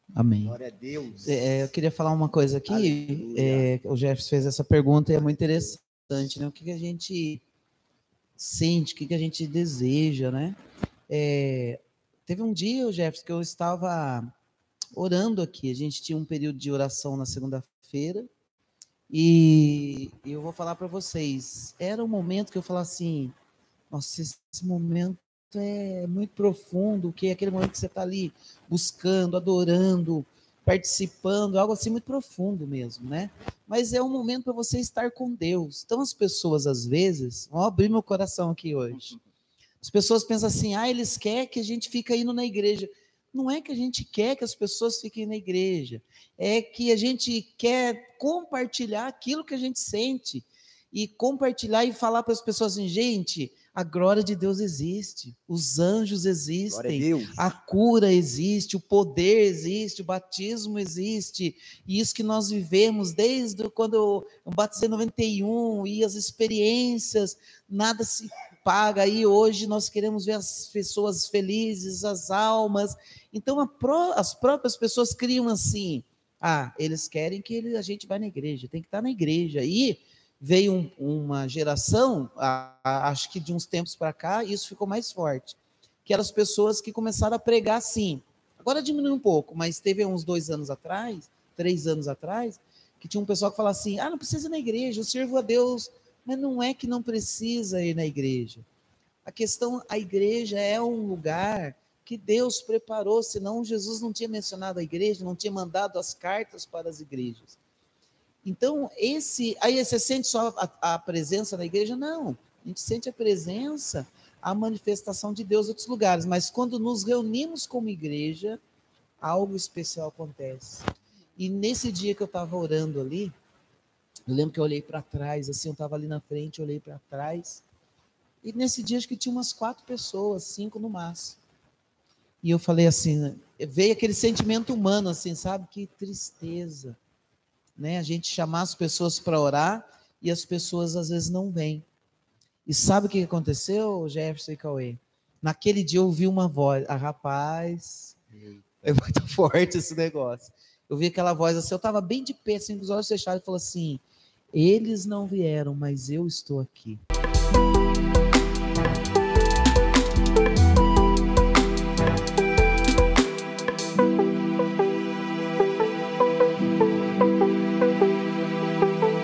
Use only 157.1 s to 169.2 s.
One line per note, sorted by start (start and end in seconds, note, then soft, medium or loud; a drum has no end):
157.10 157.33 D1 loud
157.10 163.94 E3 medium
157.10 160.72 E4 medium
157.10 157.50 G4 medium
157.10 163.94 G4 medium
157.10 157.50 B4 medium
157.14 closed hi-hat medium
157.24 cross-stick medium
157.34 157.53 E1 loud
157.34 open hi-hat medium
157.51 157.73 E1 loud
157.51 160.10 G3 medium
157.51 160.12 B3 medium
157.51 160.73 B4 medium
157.51 157.73 B4 loud
157.51 157.92 B5 loud
157.51 closed hi-hat medium
157.57 160.14 E4 medium
157.74 158.13 D1 loud
157.74 157.93 G4 medium
157.74 closed hi-hat medium
157.95 closed hi-hat medium
158.15 159.07 E1 loud
158.15 158.33 B4 medium
158.15 closed hi-hat medium
158.34 159.11 G4 medium
158.34 cross-stick medium
158.34 snare loud
158.34 clap medium
158.34 closed hi-hat medium
158.55 closed hi-hat medium
158.75 158.92 B1 loud
158.75 158.92 G2 medium
158.75 158.92 E3 loud
158.75 closed hi-hat medium
158.85 cross-stick loud
158.95 closed hi-hat medium
159.05 159.22 G2 loud
159.05 closed hi-hat medium
159.15 159.34 G4 loud
159.15 159.92 A5 loud
159.15 closed hi-hat medium
159.20 159.35 E1 loud
159.35 159.57 E1 loud
159.35 159.54 A4 medium
159.35 closed hi-hat soft
159.40 closed hi-hat medium
159.45 closed hi-hat medium
159.51 closed hi-hat medium
159.56 159.75 B1 loud
159.56 closed hi-hat medium
159.66 snare medium
159.76 160.14 E1 loud
159.76 159.94 B4 medium
159.76 closed hi-hat medium
159.95 160.34 B4 medium
159.95 cross-stick medium
159.95 snare loud
159.95 clap medium
159.95 closed hi-hat medium
160.01 closed hi-hat medium
160.06 closed hi-hat medium
160.11 160.72 G3 soft
160.11 closed hi-hat soft
160.16 160.55 E1 loud
160.16 160.75 B3 soft
160.16 160.77 E4 medium
160.16 closed hi-hat soft
160.26 closed hi-hat medium
160.36 160.74 A4 medium
160.36 160.55 G5 medium
160.36 closed hi-hat medium
160.46 cross-stick medium
160.56 160.76 E2 loud
160.56 160.76 F#5 medium
160.56 open hi-hat medium
160.73 160.96 E1 loud
160.73 163.93 G3 medium
160.73 163.95 B3 medium
160.73 163.95 E4 medium
160.73 160.95 B4 medium
160.73 163.95 B4 loud
160.73 161.14 B5 loud
160.73 closed hi-hat medium
160.80 163.96 E4 medium
160.96 161.35 E1 loud
160.96 161.15 G4 medium
160.96 closed hi-hat medium
161.17 closed hi-hat medium
161.37 162.54 E1 loud
161.37 161.55 B4 medium
161.37 closed hi-hat medium
161.56 162.33 G4 medium
161.56 cross-stick medium
161.56 snare loud
161.56 clap medium
161.56 closed hi-hat medium
161.77 closed hi-hat medium
161.97 162.14 B1 loud
161.97 162.14 G2 loud
161.97 162.14 E3 loud
161.97 closed hi-hat medium
162.07 cross-stick loud
162.17 closed hi-hat medium
162.27 closed hi-hat medium
162.38 162.56 G4 loud
162.38 163.14 G5 loud
162.38 closed hi-hat medium
162.58 162.96 E1 loud
162.58 162.76 A4 medium
162.58 closed hi-hat medium
162.78 closed hi-hat medium
162.84 snare medium
162.84 closed hi-hat medium
162.91 closed hi-hat medium
162.98 163.17 E1 loud
162.98 163.17 B4 medium
162.98 closed hi-hat medium
163.17 163.95 G4 medium
163.17 cross-stick medium
163.17 snare loud
163.17 clap medium
163.17 closed hi-hat medium
163.38 closed hi-hat medium
163.59 closed hi-hat medium
163.68 cross-stick medium
163.79 open hi-hat medium
163.95 169.23 E3 medium
163.95 166.55 G3 medium
163.95 166.56 B3 medium
163.95 169.23 E4 medium
163.95 169.23 G4 medium
163.95 167.17 B4 medium
163.95 164.17 B4 loud
164.02 166.58 E4 medium
164.19 164.37 G4 medium
164.59 164.78 B4 medium
164.79 165.56 G4 medium
165.60 165.78 G4 loud
165.80 165.98 A4 medium
166.20 166.39 B4 medium
166.40 166.78 B4 medium
166.59 167.16 G3 soft
166.59 167.19 B3 soft
166.59 167.21 E4 medium
166.80 167.18 A4 medium
167.17 169.23 G3 medium
167.17 169.23 B3 medium
167.17 167.39 B4 loud
167.17 169.23 B4 loud
167.24 169.23 E4 medium
167.41 167.59 G4 medium
167.81 168.00 B4 medium
168.01 168.78 G4 medium
168.82 169.00 G4 loud
169.02 169.21 A4 medium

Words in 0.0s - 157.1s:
Amém. Glória a Deus. É, eu queria falar uma coisa aqui. É, o Jefferson fez essa pergunta e é muito interessante, né? O que, que a gente sente, o que, que a gente deseja, né? É, teve um dia, Jefferson, que eu estava orando aqui. A gente tinha um período de oração na segunda-feira. E eu vou falar para vocês, era um momento que eu falava assim, nossa, esse momento é muito profundo, que é aquele momento que você está ali buscando, adorando, participando, algo assim muito profundo mesmo, né? Mas é um momento para você estar com Deus. Então as pessoas às vezes, vou abrir meu coração aqui hoje. As pessoas pensam assim: "Ah, eles querem que a gente fique indo na igreja". Não é que a gente quer que as pessoas fiquem na igreja, é que a gente quer compartilhar aquilo que a gente sente e compartilhar e falar para as pessoas assim, gente, a glória de Deus existe, os anjos a existem, Deus. a cura existe, o poder existe, o batismo existe, e isso que nós vivemos desde quando eu, eu batizei em 91 e as experiências, nada se paga. E hoje nós queremos ver as pessoas felizes, as almas. Então a pró- as próprias pessoas criam assim: ah, eles querem que ele- a gente vá na igreja, tem que estar na igreja. E veio um- uma geração, a- a- acho que de uns tempos para cá, isso ficou mais forte que eram as pessoas que começaram a pregar assim. Agora diminuiu um pouco, mas teve uns dois anos atrás, três anos atrás, que tinha um pessoal que falava assim: ah, não precisa ir na igreja, eu sirvo a Deus. Mas não é que não precisa ir na igreja. A questão, a igreja é um lugar que Deus preparou, senão Jesus não tinha mencionado a igreja, não tinha mandado as cartas para as igrejas. Então, esse. Aí você sente só a, a presença da igreja? Não. A gente sente a presença, a manifestação de Deus em outros lugares. Mas quando nos reunimos como igreja, algo especial acontece. E nesse dia que eu estava orando ali, eu lembro que eu olhei para trás, assim, eu estava ali na frente, olhei para trás. E nesse dia acho que tinha umas quatro pessoas, cinco no máximo. E eu falei assim, veio aquele sentimento humano, assim, sabe? Que tristeza né? A gente chamar as pessoas para orar e as pessoas às vezes não vêm. E sabe o que aconteceu, Jefferson e Cauê? Naquele dia eu ouvi uma voz, ah, rapaz, é muito forte esse negócio. Eu vi aquela voz assim, eu estava bem de pé, assim, com os olhos fechados, e falou assim: eles não vieram, mas eu estou aqui.